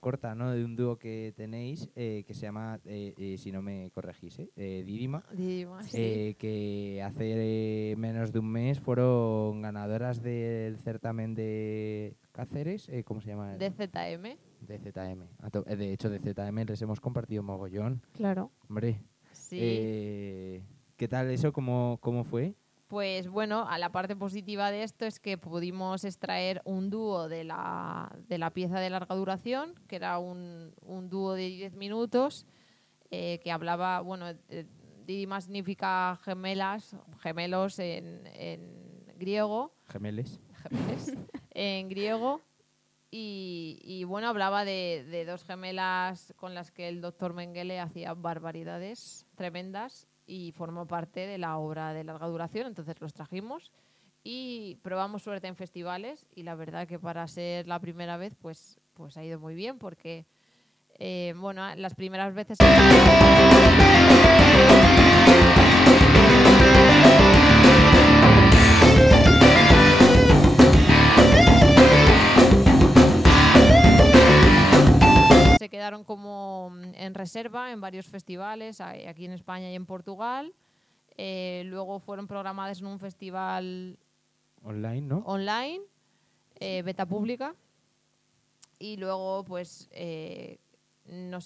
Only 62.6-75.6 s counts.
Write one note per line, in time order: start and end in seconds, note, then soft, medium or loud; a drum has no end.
62.61 62.72 C2 loud
62.61 62.90 C3 medium
62.61 62.89 G3 loud
62.61 62.89 C4 loud
62.61 62.76 E4 medium
62.61 62.78 E5 loud
62.61 kick loud
62.61 crash loud
62.75 62.88 C2 medium
62.75 62.91 G4 medium
62.75 62.92 G5 loud
62.75 crash medium
62.89 63.13 C2 loud
62.89 63.19 C3 medium
62.89 63.19 G3 medium
62.89 63.20 C4 loud
62.89 63.06 F#4 medium
62.89 63.08 F#5 loud
62.89 snare loud
62.89 crash loud
63.06 63.62 E4 medium
63.06 63.66 E5 loud
63.06 kick medium
63.06 crash medium
63.20 63.32 C2 loud
63.20 63.51 C3 loud
63.20 63.51 G3 loud
63.20 63.50 C4 loud
63.20 kick loud
63.20 crash medium
63.36 63.48 C2 medium
63.36 crash medium
63.51 63.62 C2 loud
63.51 63.79 C3 medium
63.51 63.79 G3 medium
63.51 63.80 C4 medium
63.51 snare loud
63.51 crash medium
63.65 63.76 E1 medium
63.65 kick medium
63.65 crash medium
63.79 63.91 F1 loud
63.79 64.10 F2 medium
63.79 64.08 C3 loud
63.79 64.09 F3 loud
63.79 63.93 G4 medium
63.79 63.94 G5 medium
63.79 kick loud
63.79 crash medium
63.94 64.06 F1 medium
63.94 64.07 F4 medium
63.94 64.07 F5 loud
63.94 crash medium
64.08 64.21 F1 loud
64.08 64.37 F2 medium
64.08 64.38 C3 medium
64.08 64.39 F3 loud
64.08 64.23 F4 medium
64.08 64.23 F5 loud
64.08 snare loud
64.08 crash medium
64.24 64.35 F1 medium
64.24 64.38 E4 medium
64.24 64.38 E5 medium
64.24 kick medium
64.24 crash medium
64.39 64.50 F1 loud
64.39 64.67 F2 medium
64.39 64.66 C3 medium
64.39 64.66 F3 loud
64.39 64.54 D4 medium
64.39 64.56 D5 loud
64.39 kick loud
64.39 crash medium
64.54 64.65 C2 loud
64.54 64.69 C4 medium
64.54 64.70 C5 loud
64.54 crash medium
64.67 64.79 C2 loud
64.67 64.96 F2 medium
64.67 64.97 C3 medium
64.67 64.97 F3 medium
64.67 64.83 E4 medium
64.67 64.83 E5 medium
64.67 snare loud
64.67 crash medium
64.83 64.94 F1 loud
64.83 65.39 F4 medium
64.83 65.38 F5 medium
64.83 kick medium
64.83 crash medium
64.97 65.09 F1 loud
64.97 65.26 F2 medium
64.97 65.26 C3 medium
64.97 65.25 F3 loud
64.97 kick loud
64.97 crash medium
65.13 65.24 F1 medium
65.13 crash medium
65.26 65.56 F2 medium
65.26 65.50 F2 medium
65.26 65.57 C3 medium
65.26 65.57 F3 loud
65.26 snare loud
65.26 crash medium
65.41 kick medium
65.41 crash medium
65.56 65.68 F1 loud
65.56 65.86 F2 loud
65.56 65.86 C3 loud
65.56 65.85 F3 loud
65.56 kick loud
65.56 crash medium
65.71 65.83 F1 loud
65.71 crash medium
65.86 65.97 F1 loud
65.86 66.15 F2 medium
65.86 66.14 C3 medium
65.86 66.15 F3 medium
65.86 snare loud
65.86 crash loud
66.01 66.12 D1 medium
66.01 kick medium
66.01 crash medium
66.15 66.27 C2 loud
66.15 66.45 C3 medium
66.15 66.45 G3 loud
66.15 66.30 A3 medium
66.15 66.44 C4 loud
66.15 66.30 A4 loud
66.15 kick loud
66.15 crash medium
66.30 66.41 C2 loud
66.30 66.58 B3 medium
66.30 66.60 B4 medium
66.30 crash medium
66.45 66.57 C2 loud
66.45 66.73 C3 medium
66.45 66.73 G3 loud
66.45 66.74 C4 loud
66.45 snare loud
66.45 crash medium
66.60 66.71 C2 medium
66.60 66.88 C4 medium
66.60 66.88 C5 medium
66.60 kick medium
66.60 crash medium
66.74 66.86 C2 loud
66.74 67.03 C3 medium
66.74 67.03 G3 loud
66.74 67.02 C4 loud
66.74 kick loud
66.74 crash medium
66.89 67.01 G1 loud
66.89 67.03 D4 medium
66.89 67.05 D5 loud
66.89 crash medium
67.03 67.16 G1 medium
67.03 67.33 C3 medium
67.03 67.33 G3 medium
67.03 67.32 C4 medium
67.03 67.18 E4 medium
67.03 67.19 E5 loud
67.03 snare loud
67.03 crash medium
67.18 67.30 C2 loud
67.18 68.18 D4 medium
67.18 68.18 D5 medium
67.18 kick medium
67.18 crash medium
67.33 67.45 D1 loud
67.33 67.63 D2 medium
67.33 67.63 A2 loud
67.33 67.62 D3 loud
67.33 kick loud
67.33 crash loud
67.49 67.60 D1 loud
67.49 crash medium
67.63 67.92 D2 medium
67.63 67.86 D2 loud
67.63 67.92 A2 loud
67.63 67.93 D3 loud
67.63 snare loud
67.63 crash loud
67.78 kick medium
67.78 crash medium
67.92 68.04 D1 loud
67.92 68.22 D2 loud
67.92 68.21 A2 loud
67.92 68.21 D3 loud
67.92 kick loud
67.92 snare medium
68.08 68.19 D1 medium
68.22 68.34 D1 loud
68.22 68.50 D2 medium
68.22 68.50 A2 medium
68.22 68.51 D3 medium
68.22 mid tom loud
68.36 68.48 C2 medium
68.36 floor tom medium
68.51 68.71 D1 loud
68.51 68.80 D2 medium
68.51 68.81 A2 medium
68.51 68.81 D3 loud
68.51 kick loud
68.51 crash loud
68.81 68.91 D1 medium
68.81 68.95 D2 medium
68.81 68.95 A2 medium
68.81 68.96 A4 medium
68.81 snare loud
68.81 open hi-hat medium
68.96 69.06 D1 medium
68.96 69.13 C5 medium
68.96 kick medium
69.11 69.20 D1 loud
69.11 69.25 D2 medium
69.11 69.25 A2 medium
69.11 69.26 D5 medium
69.11 kick medium
69.11 open hi-hat medium
69.26 69.35 D1 medium
69.26 69.41 F5 medium
69.26 kick medium
69.40 69.50 D1 medium
69.40 69.69 D2 medium
69.40 69.70 A2 medium
69.40 69.70 D3 medium
69.40 69.56 D5 medium
69.40 snare loud
69.40 open hi-hat medium
69.55 69.65 F#1 medium
69.55 69.70 F5 medium
69.69 69.89 G1 medium
69.69 69.99 G2 medium
69.69 69.99 D3 medium
69.69 70.00 G3 medium
69.69 70.29 B4 loud
69.69 kick loud
69.69 open hi-hat medium
70.00 70.10 G1 medium
70.00 70.13 G2 medium
70.00 70.13 D3 medium
70.00 snare loud
70.00 open hi-hat medium
70.15 70.24 D1 medium
70.15 kick medium
70.30 70.49 G1 loud
70.30 70.43 G2 medium
70.30 70.44 D3 medium
70.30 kick loud
70.30 open hi-hat medium
70.44 kick medium
70.58 70.73 E1 loud
70.58 70.73 G2 medium
70.58 70.73 D3 medium
70.58 snare loud
70.58 open hi-hat medium
70.73 70.83 D1 medium
70.73 kick loud
70.73 crash medium
70.87 71.06 D1 loud
70.87 71.17 D2 medium
70.87 71.17 A2 medium
70.87 71.18 D3 medium
71.17 71.27 D1 loud
71.17 71.31 D2 medium
71.17 71.32 A2 medium
71.17 71.33 D5 loud
71.17 snare loud
71.17 open hi-hat medium
71.32 71.42 D1 loud
71.32 71.62 F5 medium
71.32 kick medium
71.46 71.57 D1 loud
71.46 71.61 D2 medium
71.46 71.61 A2 medium
71.46 kick loud
71.46 open hi-hat medium
71.62 71.71 D1 loud
71.62 71.78 D5 medium
71.62 kick medium
71.76 71.86 D1 loud
71.76 72.06 D2 medium
71.76 72.06 A2 medium
71.76 72.06 D3 medium
71.76 71.92 C5 medium
71.76 snare loud
71.76 open hi-hat medium
71.92 72.01 D2 medium
71.92 72.07 A4 loud
72.06 72.26 F1 loud
72.06 72.35 F2 medium
72.06 72.36 C3 medium
72.06 72.36 F3 loud
72.06 kick loud
72.06 open hi-hat medium
72.36 72.46 F1 loud
72.36 72.50 F2 medium
72.36 72.50 C3 medium
72.36 snare loud
72.36 open hi-hat medium
72.51 72.61 C2 medium
72.51 kick medium
72.66 72.85 F1 loud
72.66 72.80 F2 medium
72.66 72.80 C3 medium
72.66 kick medium
72.66 open hi-hat medium
72.81 kick medium
72.95 73.05 D1 medium
72.95 73.09 F2 medium
72.95 73.09 C3 medium
72.95 snare loud
72.95 open hi-hat medium
73.10 73.19 F1 medium
73.25 73.44 D1 medium
73.25 73.54 D2 medium
73.25 73.54 A2 medium
73.25 73.55 D3 medium
73.25 kick loud
73.25 crash loud
73.54 73.64 D1 medium
73.54 73.68 D2 medium
73.54 73.68 A2 loud
73.54 73.70 D5 medium
73.54 snare loud
73.54 open hi-hat medium
73.69 73.79 D1 medium
73.69 73.98 F5 medium
73.69 kick medium
73.84 73.93 D1 loud
73.84 73.98 D2 medium
73.84 73.98 A2 medium
73.84 kick loud
73.84 open hi-hat medium
73.99 74.08 D1 medium
73.99 74.14 D5 loud
73.99 kick medium
74.13 74.23 D1 loud
74.13 74.42 D2 medium
74.13 74.42 A2 medium
74.13 74.42 D3 medium
74.13 74.28 C5 medium
74.13 snare loud
74.13 open hi-hat medium
74.28 74.37 D2 medium
74.28 74.43 F#4 medium
74.42 74.61 G1 medium
74.42 74.72 G2 medium
74.42 74.72 D3 loud
74.42 74.72 G3 medium
74.42 kick loud
74.42 open hi-hat medium
74.72 74.82 G1 medium
74.72 74.86 G2 medium
74.72 74.86 D3 medium
74.72 snare loud
74.72 open hi-hat medium
74.87 74.96 D1 loud
74.87 kick medium
75.00 75.20 G1 loud
75.00 75.15 G2 medium
75.00 75.16 D3 medium
75.00 75.31 A5 loud
75.00 kick loud
75.00 open hi-hat medium
75.16 kick medium
75.30 75.40 C#2 medium
75.30 75.45 G2 medium
75.30 75.45 D3 medium
75.30 75.57 F5 medium
75.30 snare loud
75.30 open hi-hat medium
75.45 75.55 D1 medium
75.45 kick loud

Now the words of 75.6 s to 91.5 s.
se quedaron como mm, en reserva en varios festivales, aquí en España y en Portugal. Eh, luego fueron programadas en un festival Online, ¿no? online, eh, beta pública, y luego pues nos